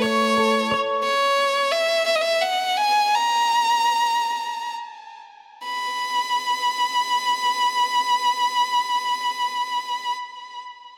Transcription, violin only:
0.01 0.77 C#5 medium
1.03 1.73 C#5 medium
1.71 2.06 E5 medium
2.06 2.17 E5 medium
2.15 2.23 D#5 medium
2.21 2.43 E5 medium
2.41 2.79 F#5 medium
2.77 3.16 G#5 medium
3.14 4.74 A#5 medium
5.65 10.14 B5 medium

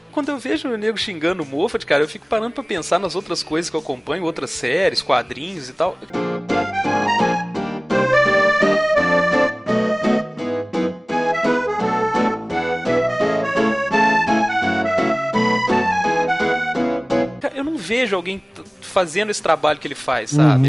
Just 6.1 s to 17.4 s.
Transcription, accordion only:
6.50 6.70 F5 medium
6.73 6.84 G5 medium
6.86 7.06 G#5 medium
7.07 7.19 A#5 loud
7.21 7.41 G#5 medium
7.91 8.13 C5 medium
8.12 8.63 D5 loud
8.60 8.94 D#5 loud
8.95 9.49 D5 medium
9.67 10.20 D#5 medium
11.11 11.31 G#5 medium
11.33 11.45 E5 medium
11.45 11.66 B4 medium
11.67 11.80 G#4 medium
11.82 12.34 A4 medium
12.52 12.84 F#5 medium
12.87 13.07 E5 medium
13.08 13.40 D#5 medium
13.43 13.88 C#5 medium
13.92 14.25 A5 loud
14.27 14.48 G#5 medium
14.48 14.81 F#5 medium
14.85 15.30 E5 medium
15.34 15.67 B5 medium
15.71 15.91 A5 medium
15.91 16.23 G#5 medium
16.28 16.72 F#5 medium

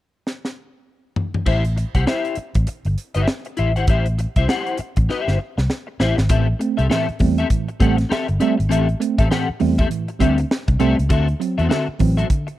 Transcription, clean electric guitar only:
1.46 1.63 E4 medium
1.46 1.63 G4 medium
1.46 1.63 C5 medium
1.46 1.63 E5 medium
1.76 muted clean electric guitar stroke soft
1.95 2.04 E4 soft
1.95 2.04 G4 medium
1.95 2.04 C5 medium
1.95 2.03 F#5 medium
2.06 2.35 E4 medium
2.06 2.35 G4 medium
2.06 2.35 C5 medium
2.06 2.36 E5 medium
2.38 muted clean electric guitar stroke soft
2.55 muted clean electric guitar stroke soft
2.67 muted clean electric guitar stroke soft
2.86 muted clean electric guitar stroke soft
3.15 3.26 E4 medium
3.15 3.27 G4 medium
3.15 3.28 C5 medium
3.15 3.28 E5 medium
3.28 muted clean electric guitar stroke soft
3.46 muted clean electric guitar stroke soft
3.57 3.70 E4 medium
3.57 3.71 G4 medium
3.57 3.71 C5 medium
3.57 3.71 E5 medium
3.76 3.86 E4 soft
3.76 3.85 G4 medium
3.76 3.85 C5 medium
3.76 3.85 F#5 medium
3.88 4.05 E4 medium
3.88 4.05 G4 medium
3.88 4.05 C5 medium
3.88 4.06 E5 medium
4.18 muted clean electric guitar stroke soft
4.37 4.46 E4 soft
4.37 4.46 G4 medium
4.37 4.46 C5 medium
4.37 4.45 E5 medium
4.48 4.77 E4 medium
4.48 4.77 G4 medium
4.48 4.78 C5 medium
4.48 4.78 F#5 medium
4.79 muted clean electric guitar stroke soft
4.97 muted clean electric guitar stroke medium
5.09 5.21 D#4 medium
5.09 5.22 F#4 medium
5.09 5.22 B4 medium
5.09 5.22 D#5 medium
5.21 5.37 E4 medium
5.21 5.38 G4 medium
5.21 5.38 C5 medium
5.21 5.38 E5 medium
5.39 muted clean electric guitar stroke soft
5.58 muted clean electric guitar stroke medium
5.87 muted clean electric guitar stroke soft
6.00 6.16 E4 medium
6.00 6.16 G4 medium
6.00 6.17 C5 medium
6.00 6.16 E5 medium
6.17 muted clean electric guitar stroke soft
6.30 6.46 C4 medium
6.30 6.46 G4 medium
6.30 6.46 A4 medium
6.30 6.47 E5 medium
6.59 muted clean electric guitar stroke soft
6.77 6.87 C4 soft
6.77 6.87 G4 medium
6.77 6.86 A4 medium
6.77 6.86 E5 medium
6.90 7.06 C4 medium
6.90 7.06 G4 medium
6.90 7.07 A4 medium
6.90 7.07 E5 loud
7.20 muted clean electric guitar stroke soft
7.38 7.48 C4 soft
7.38 7.47 G4 medium
7.38 7.47 A4 medium
7.38 7.47 E5 medium
7.68 muted clean electric guitar stroke soft
7.80 7.96 C4 medium
7.80 7.97 G4 medium
7.80 7.97 A4 medium
7.80 7.97 F#5 medium
7.97 muted clean electric guitar stroke medium
8.09 8.26 C4 medium
8.09 8.27 G4 medium
8.09 8.27 A4 medium
8.09 8.27 E5 medium
8.28 muted clean electric guitar stroke soft
8.40 8.53 C4 medium
8.40 8.53 G4 medium
8.40 8.54 A4 medium
8.40 8.54 E5 medium
8.59 muted clean electric guitar stroke soft
8.69 8.86 C4 loud
8.69 8.87 G4 medium
8.69 8.87 A4 medium
8.69 8.87 E5 medium
9.00 muted clean electric guitar stroke soft
9.18 9.28 C4 medium
9.18 9.28 G4 medium
9.18 9.27 A4 medium
9.18 9.27 E5 medium
9.31 9.47 C4 medium
9.31 9.47 G4 medium
9.31 9.47 A4 medium
9.31 9.47 F#5 medium
9.60 muted clean electric guitar stroke soft
9.78 9.88 C4 medium
9.78 9.88 G4 medium
9.78 9.87 A4 medium
9.78 9.87 E5 medium
10.08 muted clean electric guitar stroke soft
10.20 10.36 C4 medium
10.20 10.37 G4 medium
10.20 10.37 A4 medium
10.20 10.37 E5 medium
10.40 muted clean electric guitar stroke medium
10.68 muted clean electric guitar stroke soft
10.80 10.96 C4 medium
10.80 10.96 G4 medium
10.80 10.97 A4 medium
10.80 10.96 E5 medium
10.97 muted clean electric guitar stroke soft
11.09 11.26 C4 medium
11.09 11.26 F#4 medium
11.09 11.27 A4 medium
11.09 11.27 E5 medium
11.40 muted clean electric guitar stroke soft
11.58 11.67 C4 medium
11.58 11.67 F#4 medium
11.58 11.67 A4 medium
11.58 11.66 E5 medium
11.69 11.86 C4 medium
11.69 11.86 F#4 medium
11.69 11.86 A4 medium
11.69 11.86 E5 medium
12.00 muted clean electric guitar stroke soft
12.17 12.27 C4 soft
12.17 12.27 F#4 medium
12.17 12.26 A4 medium
12.17 12.26 E5 medium
12.47 muted clean electric guitar stroke soft

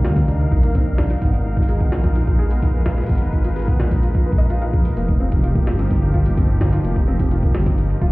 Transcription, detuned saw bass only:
0.05 0.44 D2 medium
0.51 1.15 A#1 medium
1.22 1.85 G#1 loud
1.92 3.02 A#1 medium
3.09 3.72 G#1 loud
3.80 4.90 A#1 medium
4.97 5.60 F1 loud
5.67 6.77 G1 medium
6.84 7.47 F1 loud
7.55 7.94 G1 medium
8.02 8.11 D#1 medium

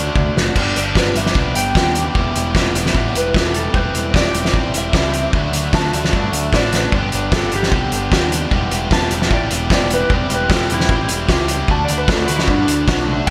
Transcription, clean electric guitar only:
0.00 0.32 D5 medium
0.77 0.96 D5 medium
0.99 1.16 B4 medium
1.17 1.55 E5 medium
1.56 2.71 G5 medium
3.17 3.38 B4 medium
3.38 3.55 A4 medium
3.56 3.75 A4 medium
3.75 4.13 B4 medium
4.16 4.73 D5 medium
4.78 5.53 E5 medium
5.75 5.93 A5 loud
5.97 6.17 E5 medium
6.17 6.33 D5 medium
6.34 6.53 E5 medium
6.55 6.76 D5 medium
6.76 6.94 B4 medium
6.94 7.15 D5 medium
7.15 7.33 B4 medium
7.35 7.53 A4 medium
7.55 7.73 G4 loud
8.93 9.12 A5 loud
9.14 9.32 E5 medium
9.34 9.52 D5 medium
9.52 9.71 E5 medium
9.73 9.91 D5 medium
9.94 10.14 B4 medium
10.14 10.31 D5 loud
10.34 10.54 B4 medium
10.54 10.72 A4 medium
10.74 10.91 E4 loud
11.71 11.83 A5 loud
11.85 11.96 D5 medium
11.98 12.10 B4 medium
12.11 12.25 A4 medium
12.25 12.36 B4 medium
12.36 12.48 E4 loud
12.50 13.26 D4 medium
13.27 13.30 G5 loud

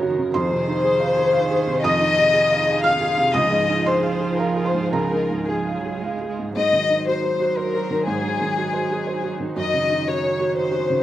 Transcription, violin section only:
0.35 1.79 C5 loud
1.84 2.84 D#5 loud
2.84 3.34 F5 loud
3.35 3.86 D#5 loud
3.86 4.39 C5 medium
4.38 4.65 A#4 medium
4.65 4.93 C5 medium
4.93 5.47 A#4 medium
5.47 6.29 G#4 medium
6.56 7.03 D#5 loud
7.07 7.56 C5 medium
7.57 8.08 A#4 medium
8.07 9.30 G#4 medium
9.58 10.04 D#5 medium
10.08 10.57 C#5 medium
10.57 11.02 C5 medium

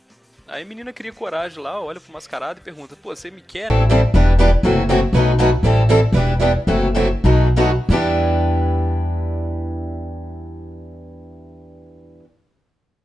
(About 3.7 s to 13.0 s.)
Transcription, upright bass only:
3.70 4.04 A1 medium
4.14 4.54 E1 medium
4.63 5.03 F#1 medium
5.13 5.53 B1 medium
5.63 6.03 A1 medium
6.12 6.55 E1 medium
6.67 7.13 F#1 medium
7.24 7.77 B1 medium
7.89 12.19 E2 medium

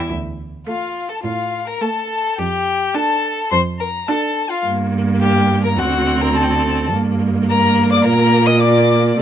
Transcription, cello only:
0.10 0.55 D2 medium
1.24 1.69 A2 medium
2.38 2.83 F2 medium
3.51 3.97 F2 medium
4.65 5.80 G2 medium
5.78 6.93 D2 medium
6.92 8.04 G2 medium
8.05 9.15 A#2 loud
9.18 9.22 C3 medium

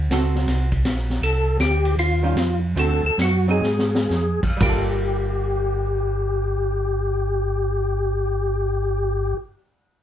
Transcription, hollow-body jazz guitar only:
0.12 0.68 C4 medium
0.12 0.68 F#4 medium
0.12 0.68 A4 medium
2.23 2.35 D#3 medium
2.23 2.35 G3 medium
2.23 2.35 C#4 medium
2.23 2.36 F4 medium
2.76 3.01 D3 soft
2.76 3.01 A3 medium
2.76 3.01 C4 medium
2.76 3.01 F#4 medium
3.48 3.61 F#3 medium
3.48 3.62 C4 medium
3.48 3.62 D#4 medium
4.57 9.35 G3 medium
4.61 9.40 A#3 medium
4.61 9.44 F4 medium
4.69 9.47 A4 medium

